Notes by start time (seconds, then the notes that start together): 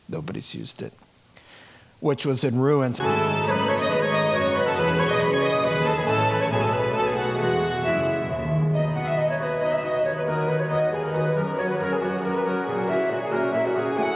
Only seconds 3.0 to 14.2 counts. Already playing: A3 C#4 F#4
3.04 G#1 G#2 E4 A4 A5
3.26 D#4
3.42 A3 B3 D#4
3.47 F#1 F#2 B4 C#5 B5
3.68 C#5 C#6
3.79 D#5 D#6
3.90 G#1 G#2 D#4 B4 B5
4.01 C#5 C#6
4.12 D#5 D#6
4.33 F#1 F#2 F#4 C#5 C#6
4.56 B4 B5
4.66 A4 A5
4.72 G#3 B3 E4
4.76 E1 E2 G#4 B4 B5
4.99 C#5 C#6
5.09 D#5 D#6
5.20 F#1 F#2 B4 B5
5.31 C#5 C#6
5.42 D#5 D#6
5.63 D#2 G#4 B4 B5
5.86 A4 A5
5.97 G#4 G#5
6.02 A3 C#4 E4
6.07 A1 A2 C#4 A4 A5
6.29 B4 B5
6.40 C#5 C#6
6.46 G#3 B3 E4
6.50 B1 B2 G#3 G#4 G#5
6.62 A4 A5
6.73 B4 B5
6.90 A3 B3 D#4
6.95 B1 B2 A3 A4 A5
7.06 G#4 G#5
7.17 F#4 F#5
7.35 G#3 B3 E4
7.39 E1 E2 F#4 F#5
7.84 F#1 F#2 G#3 E4 E5
8.29 D#2
8.73 B2 D#4 D#5 B5
8.95 B2 B3 F#4 F#5 D#6
9.07 E5
9.17 B2 D#4 D#5 B5
9.29 C#5
9.39 B2 B3 F#4 B4 C#5 D#6
9.61 B2 D#4 D#5 B5
9.73 E5
9.82 B2 B3 F#4 D#5 D#6
10.04 D#2 D#4 C#5 B5
10.16 B4
10.26 D#2 B3 F#4 A#4 D#6
10.48 D#2 D#4 B4 B5
10.59 C#5
10.69 D#2 B3 F#4 D#5 D#6
10.92 D#2 D#4 G#4 B5
11.03 A#4
11.13 D#2 B3 F#4 B4 D#6
11.36 F#2 A#4 C#6
11.58 F#2 C#4 F#4 C#5 A#5
11.69 B4
11.80 F#2 A#4 C#6
11.91 G#4
12.01 F#2 C#4 F#4 A#5
12.23 F#2 A#4 C#6
12.34 B4
12.44 F#2 C#4 F#4 A#4 A#5
12.66 A#2 G#4 A#4 C#6
12.78 F#4
12.88 A#2 C#4 E4 F#4 E5 A#5
13.10 A#2 F#4 A#4 C#6
13.21 G#4
13.31 A#2 C#4 F#4 A#4 A#5
13.53 A#2 E4 A#4 E5 C#6
13.65 F#4
13.75 A#2 C#4 F#4 G#4 A#5
13.96 A2 A4 F#5 G#5 C#6
14.02 F#5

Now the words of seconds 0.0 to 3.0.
nobody's used it, which was in ruins.